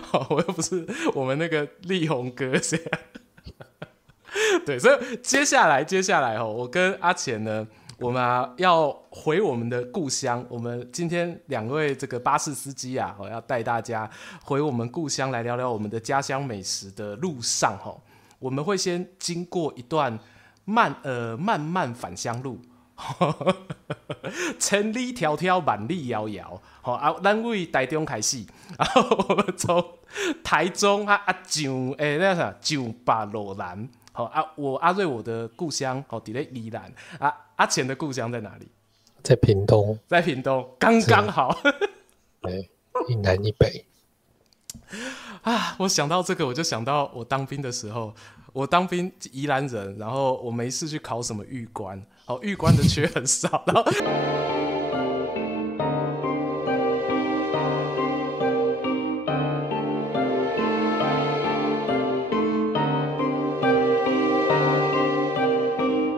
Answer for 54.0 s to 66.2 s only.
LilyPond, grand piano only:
\new Staff \with { instrumentName = "Grand piano" } { \clef bass \time 4/4 \key ees \lydian \tempo 4 = 138 d8 r4. c8 r8 a8 r8 | d8 r8 c'8 r8 c8 r8 c'8 r8 | d8 r8 c'8 r8 c8 r8 c'8 r8 | d8 r8 a8 r8 c8 r8 a8 r8 |
d8 r8 a8 r8 c8 r8 a8 r8 | d8 r8 c'8 r8 c8 r8 c'8 r8 | d8 r8 c'8 r8 c8 r8 c'8 r8 | }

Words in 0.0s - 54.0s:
我又不是我们那个力宏哥这样，对，所以接下来接下来哦，我跟阿钱呢。我们要回我们的故乡。我们今天两位这个巴士司机啊，我要带大家回我们故乡来聊聊我们的家乡美食的路上，哈，我们会先经过一段漫呃漫漫返乡路，千里迢迢万里遥遥，好啊，咱为台中开始，然 后我们从台中啊啊上诶那啥上北下南。好啊，我阿瑞，我的故乡哦，在宜兰啊。阿钱的故乡在哪里？在屏东，在屏东，刚刚好。对，一南一北。啊，我想到这个，我就想到我当兵的时候，我当兵宜兰人，然后我没事去考什么玉官，哦，玉官的缺很少，然后